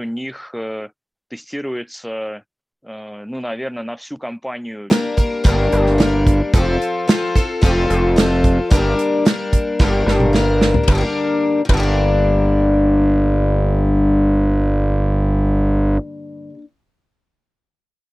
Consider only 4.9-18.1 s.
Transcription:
4.90 twelve-string acoustic guitar G3 A#3 D4 A#4, snare, closed hi-hat
5.17 twelve-string acoustic guitar G3 A#3 D4 A#4, kick, closed hi-hat
5.44 analog synth bass G1, twelve-string acoustic guitar G2 D3 G3 A#3 D4 A#4, kick, closed hi-hat
5.72 analog synth bass G1, closed hi-hat
5.86 snare
5.98 twelve-string acoustic guitar G3 A#3 D4 A#4, snare, closed hi-hat
6.27 kick, closed hi-hat
6.53 analog synth bass F1, twelve-string acoustic guitar F3 C4 F4 A4, kick, closed hi-hat
6.82 closed hi-hat
7.07 twelve-string acoustic guitar F3 C4 F4 A4, snare, closed hi-hat
7.35 twelve-string acoustic guitar C4 F4 A4, kick, closed hi-hat
7.61 analog synth bass F1, twelve-string acoustic guitar F3 C4 F4 A4, kick, closed hi-hat
7.90 analog synth bass F1, closed hi-hat
8.16 twelve-string acoustic guitar F3 C4 F4 A4, snare, closed hi-hat
8.44 kick, closed hi-hat
8.70 analog synth bass G1, twelve-string acoustic guitar G2 D3 G3 A#3 D4 A#4, kick, closed hi-hat
8.99 closed hi-hat
9.25 twelve-string acoustic guitar G3 A#3 D4 A#4, snare, closed hi-hat
9.53 kick, closed hi-hat
9.79 analog synth bass G1, twelve-string acoustic guitar G2 D3 G3 A#3 D4 A#4, kick, snare
10.06 analog synth bass G1, snare
10.20 mid tom
10.33 twelve-string acoustic guitar G3 A#3 D4 A#4, snare
10.61 snare
10.74 floor tom
10.83 twelve-string acoustic guitar G2
10.88 analog synth bass G1, twelve-string acoustic guitar D3 G3, kick, ride
10.95 twelve-string acoustic guitar A#3 D4
11.01 twelve-string acoustic guitar A#4
11.65 twelve-string acoustic guitar G2
11.69 analog synth bass G1, twelve-string acoustic guitar D3, kick, ride
11.74 twelve-string acoustic guitar G3 A#3
11.80 twelve-string acoustic guitar D4 A#4

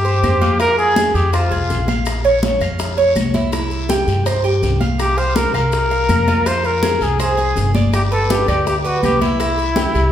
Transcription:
Already playing: upright bass G2, trumpet G4
0.05 cuban tres C5, high bongo, high conga, maracas
0.23 upright bass F2, high bongo, low bongo, high conga, short guiro, claves, maracas
0.41 cuban tres F4, high bongo, high conga, short guiro, maracas
0.60 cuban tres F4, trumpet A#4, high bongo, high conga, long guiro, claves, maracas
0.78 trumpet G#4, high conga, maracas
0.96 cuban tres G#4, high bongo, high conga, short guiro, maracas
1.14 upright bass F2, trumpet G4, high bongo, high conga, short guiro, maracas
1.33 trumpet F4, cuban tres C5, high bongo, high conga, long guiro, claves, maracas
1.51 upright bass C2, cuban tres G#4, high bongo, high conga, maracas
1.69 upright bass A#1, high bongo, low bongo, high conga, short guiro, maracas
1.88 cuban tres F5, high bongo, high conga, short guiro, maracas
2.06 high bongo, high conga, long guiro, claves, maracas
2.24 cuban tres C#5, high conga, maracas
2.42 high bongo, high conga, short guiro, maracas
2.60 upright bass F2, cuban tres F5, high bongo, high conga, short guiro, claves, maracas
2.79 high bongo, high conga, long guiro, maracas
2.98 cuban tres C#5, high bongo, high conga, maracas
3.16 upright bass C2, high bongo, low bongo, high conga, short guiro, claves, maracas
3.34 cuban tres E4, high bongo, high conga, short guiro, maracas
3.52 cuban tres E4, high bongo, high conga, long guiro, claves, maracas
3.71 high conga, maracas
3.89 cuban tres G4, high bongo, high conga, short guiro, maracas
4.07 upright bass G2, high bongo, high conga, short guiro, maracas
4.26 cuban tres C5, high bongo, high conga, long guiro, claves, maracas
4.44 cuban tres G4, high bongo, high conga, maracas
4.62 upright bass C2, high bongo, low bongo, high conga, short guiro, maracas
4.80 cuban tres F5, high bongo, high conga, short guiro, maracas
4.99 trumpet G4, high bongo, high conga, long guiro, claves, maracas
5.18 trumpet C5, cuban tres F5, high conga, maracas
5.36 trumpet A#4, high bongo, high conga, short guiro, maracas
5.54 upright bass C2, trumpet A#4, cuban tres F5, high bongo, high conga, short guiro, claves, maracas
5.72 high bongo, high conga, long guiro, maracas
5.91 cuban tres F5, high bongo, high conga, maracas
6.09 upright bass F2, high bongo, low bongo, high conga, short guiro, claves, maracas
6.28 cuban tres F4, high bongo, high conga, short guiro, maracas
6.46 cuban tres F4, trumpet C5, high bongo, high conga, long guiro, claves, maracas
6.64 trumpet A#4, high conga, maracas
6.83 cuban tres G#4, high bongo, high conga, short guiro, maracas
7.01 upright bass C2, trumpet G#4, high bongo, high conga, short guiro, maracas
7.19 trumpet G#4, cuban tres C5, high bongo, high conga, long guiro, claves, maracas
7.38 cuban tres G#4, high bongo, high conga, maracas
7.56 upright bass G1, high bongo, low bongo, high conga, short guiro, maracas
7.75 cuban tres D5, high bongo, high conga, short guiro, maracas
7.93 trumpet G4, high bongo, high conga, long guiro, claves, maracas
8.12 trumpet A4, cuban tres B4, high conga, maracas
8.30 trumpet G4, high bongo, high conga, short guiro, maracas
8.48 upright bass D2, trumpet G4, cuban tres D5, high bongo, high conga, short guiro, claves, maracas
8.67 trumpet G4, high bongo, high conga, long guiro, maracas
8.85 trumpet F#4, cuban tres B4, high bongo, high conga, maracas
9.03 upright bass C2, trumpet G4, high bongo, low bongo, high conga, short guiro, claves, maracas
9.21 cuban tres E4, trumpet E4, high bongo, high conga, short guiro, maracas
9.40 cuban tres E4, high bongo, high conga, long guiro, claves, maracas
9.58 high conga, maracas
9.76 cuban tres G4, high bongo, high conga, short guiro, maracas
9.94 upright bass C2, high bongo, high conga, short guiro, maracas

